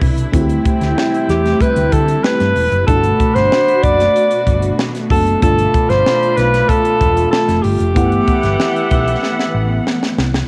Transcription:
Already playing: B2 D3 D4 E4 G4
0.01 C2, kick, open hi-hat
0.18 closed hi-hat
0.32 D2 C3 G3 A3 C4 E4 F#4 E5 G5, kick, closed hi-hat
0.41 G4
0.49 closed hi-hat
0.65 kick, closed hi-hat
0.81 D2, snare, closed hi-hat
0.98 snare
1.14 closed hi-hat
1.29 E2 G4, snare, closed hi-hat
1.46 snare, closed hi-hat
1.60 B4, kick, closed hi-hat
1.76 D2, closed hi-hat
1.92 D3 A4, kick, closed hi-hat
2.08 closed hi-hat
2.24 A3 C4 E4 G4 B4, snare
2.40 G2, snare, closed hi-hat
2.56 E1, open hi-hat
2.72 F#1, closed hi-hat
2.87 G1 B2 A3 D4 E4 F#4 A4 D5 F#5 B5, kick, closed hi-hat
2.96 F#4
3.03 closed hi-hat
3.20 kick, closed hi-hat
3.35 G1 C5, snare, closed hi-hat
3.52 snare
3.68 closed hi-hat
3.83 F#1 D5, kick, closed hi-hat
4.00 snare, closed hi-hat
4.16 closed hi-hat
4.31 closed hi-hat
4.47 G1, kick, closed hi-hat
4.62 closed hi-hat
4.79 snare
4.95 snare, closed hi-hat
5.10 F#1 A3 B3 D4 F#4 A4, kick, open hi-hat
5.27 closed hi-hat
5.41 G1 B2 A3 D4 F4 A4 D5 F5 B5, kick, closed hi-hat
5.58 closed hi-hat
5.74 kick, closed hi-hat
5.89 G1 C5, snare, closed hi-hat
6.06 snare
6.23 closed hi-hat
6.37 B1 B4, snare, closed hi-hat
6.54 snare, closed hi-hat
6.69 A4, kick, closed hi-hat
6.85 closed hi-hat
7.01 E1, kick, closed hi-hat
7.17 closed hi-hat
7.31 A4, snare
7.48 F1, snare, closed hi-hat
7.63 G1 G4, open hi-hat
7.80 F1, closed hi-hat
7.95 G1 E3 A3 B3 E4 A4 B4 E5 F#5, kick, closed hi-hat
8.12 closed hi-hat
8.28 kick, closed hi-hat
8.43 G1, snare, closed hi-hat
8.60 snare
8.76 closed hi-hat
8.91 B1, kick, closed hi-hat
9.08 closed hi-hat
9.23 snare
9.39 snare
9.54 A1
9.87 snare
10.03 snare
10.18 C2, snare
10.34 snare

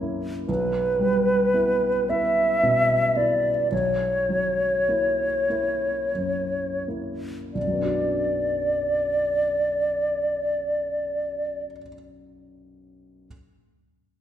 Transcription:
Already playing: B1 F#2 F#3
0.00 A#3 E4
0.48 B1 B4
0.99 G3
1.54 B3 E4
2.09 B3 E4 E5
2.63 B2
3.16 B3 E4 D5
3.72 B1 C#5
4.29 F#3
4.89 A#3 E4
5.50 A#3 E4
6.15 F#2
6.88 A#3 E4
7.53 B1 D5
7.61 F#2
7.67 F#3
7.73 B3
7.79 D4
7.85 F#4

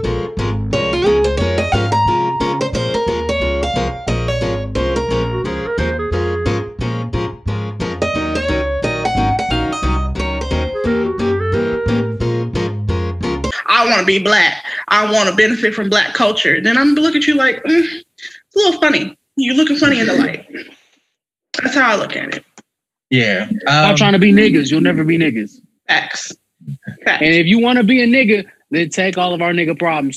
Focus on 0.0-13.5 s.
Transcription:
0.03 A#1 F3 G#3 C#4 F4 A#4
0.24 muted upright bass stroke
0.37 G#1 F3 G#3 C#4 F4 A#4
0.71 C2 F3 G#3 C#4 F4 A#4 C#5
0.93 F4
1.04 C#2 F3 G#3 C#4 F4 G#4 A#4
1.24 C5
1.37 F2 F3 G#3 C#4 F4 C#5
1.41 A#4
1.58 D#5
1.72 G#2 F3 G#3 C#4 F4 A#4 F5
1.92 A#5
2.05 C3 F3 G#3 C#4 F4 A#4
2.40 C#3 F3 G#3 C#4 F4 A#4
2.61 C5
2.72 A#2 F3 G#3 C#4 F4 A#4 C5
2.94 A#4, muted upright bass stroke
3.06 D#2 F3 G#3 C#4 F4 A#4
3.29 C#5
3.40 C#2 F3 G#3 C#4 F4 A#4
3.63 F5
3.74 C2 F3 G#3 C#4 F4 A#4
3.94 muted upright bass stroke
4.07 A#1 F3 G#3 C#4 F4 A#4 D#5
4.28 C#5
4.41 G#1 F3 G#3 C#4 F4 A#4
4.75 C2 F3 G#3 C#4 F4 A#4 C5
4.96 A#4
5.08 A#1 F3 G#3 C#4 F4 A#4
5.32 F#4
5.44 C#2 F3 G#3 C#4 F4 G#4 A#4
5.64 A#4, muted upright bass stroke
5.78 D#2 F3 G#3 C#4 F4 A#4 C5
5.99 G#4
6.11 F2 F3 G#3 C#4 F4 G#4 A#4
6.45 G#2 F3 G#3 C#4 F4 A#4
6.67 muted upright bass stroke
6.79 A#2 F3 G#3 C#4 F4 A#4
7.13 A2 F3 G#3 C#4 F4 A#4
7.32 muted upright bass stroke
7.46 G#2 F3 G#3 C#4 F4 A#4
7.80 F2 F3 G#3 C#4 F4 A#4
8.02 D#5
8.14 D#2 D#3 F#3 C#4 D#4 A#4
8.35 C#5
8.48 C#2 D#3 F#3 C#4 D#4 A#4
8.82 A#1 D#3 F#3 C#4 D#4 A#4 D#5
9.05 F#5
9.15 G#1 D#3 F#3 C#4 D#4 A#4
9.36 F#5, muted upright bass stroke
9.48 A#1 D#3 F#3 C#4 D#4 A#4 F5
9.69 D#5, muted upright bass stroke
9.82 C2 D#3 F#3 C#4 D#4 A#4
10.15 C#2 D#3 F#3 C#4 D#4 A#4
10.19 C#5
10.41 C5
10.51 D#2 D#3 F#3 C#4 D#4 A#4
10.72 G#4, muted upright bass stroke
10.84 E2 E3 A#3 C#4 G4 A#4
11.05 F#4
11.18 F#2 E3 A#3 C#4 G4
11.40 A4
11.52 G2 E3 A#3 C#4 G4 A#4
11.72 muted upright bass stroke
11.86 A2 E3 A#3 C#4 G4
12.20 A#2 F3 G#3 C#4 F4 A#4
12.53 G#2 F3 G#3 C#4 F4 A#4
12.88 F2 F3 G#3 C#4 F4 A#4
13.21 C#2 F3 G#3 C#4 F4 A#4
13.44 C5

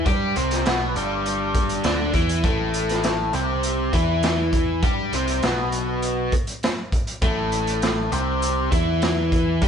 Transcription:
0.06 G2 G3 G4, kick, closed hi-hat
0.36 C2 C3 C4, closed hi-hat
0.51 snare, closed hi-hat
0.66 B1 B2 B3, snare, closed hi-hat
0.95 G1 G2 G3, closed hi-hat
1.26 closed hi-hat
1.55 kick, closed hi-hat
1.69 closed hi-hat
1.84 D2 D3 D4, snare, closed hi-hat
2.14 E2 E3 E4, kick, closed hi-hat
2.29 closed hi-hat
2.44 A1 A2 A3, kick, closed hi-hat
2.74 closed hi-hat
2.89 snare, closed hi-hat
3.04 snare, closed hi-hat
3.33 C2 C3 C4, closed hi-hat
3.63 closed hi-hat
3.93 E2 E3 E4, kick, closed hi-hat
4.23 snare, closed hi-hat
4.53 kick, closed hi-hat
4.83 G2 G3 G4, kick, closed hi-hat
5.13 C2 C3 C4, closed hi-hat
5.28 closed hi-hat
5.42 B1 B2 B3, snare, closed hi-hat
5.72 closed hi-hat
6.02 closed hi-hat
6.32 kick, closed hi-hat
6.47 closed hi-hat
6.63 snare, closed hi-hat
6.92 kick, closed hi-hat
7.07 closed hi-hat
7.22 A1 A2 A3, kick, closed hi-hat
7.52 closed hi-hat
7.67 closed hi-hat
7.82 snare, closed hi-hat
8.12 C2 C3 C4, closed hi-hat
8.42 closed hi-hat
8.72 E2 E3 E4, kick, closed hi-hat
9.02 snare, closed hi-hat
9.32 kick, closed hi-hat
9.62 G2 G3 G4, kick, closed hi-hat

